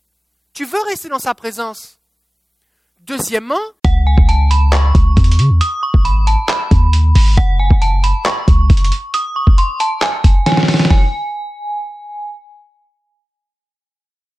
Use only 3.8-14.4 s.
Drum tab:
HH |x-----------------------x-----------x-----------x-----------x-----------x---x---x---x-----------|x-----------------------x-----------x-----------x-----------x-----------x-----------o-----------|x-----------------------x-----------x-----------x-----------x-----------x---x---x---x-----------|x-----------------------x-----------x-----------x-----------x-----------x-----------o-----------|
CP |------------------------------------------------x-----------------------------------------------|------------------------------------------------x-----------------------------------------------|------------------------------------------------x-----------------------------------------------|------------------------------------------------x-----------------------------------------------|
SD |------------------------------------------------------------------------------------------------|------------------------------------------------------------------------------------------------|------------------------------------------------------------------------------------------------|------------------------------------------------------------------------o--o--o--o--o--o--o--o--|
BD |o-----------------o-----------------------------------------o-----------o-----------------------|------------------o-----------------------------------------o-----------------------------------|o-----------------o-----------------------------------------o-----------o-----------------------|------------------o-----------------------------------------o-----------------------------------|

HH |------------------------------------------------------------------------------------------------|------------------------------------------------------------------------------------------------|
CP |------------------------------------------------------------------------------------------------|------------------------------------------------------------------------------------------------|
SD |o-----------------------------------------------------------------------------------------------|------------------------------------------------------------------------------------------------|
BD |o-----------------------------------------------------------------------------------------------|------------------------------------------------------------------------------------------------|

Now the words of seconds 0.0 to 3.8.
Tu veux rester dans sa présence. Deuxièmement,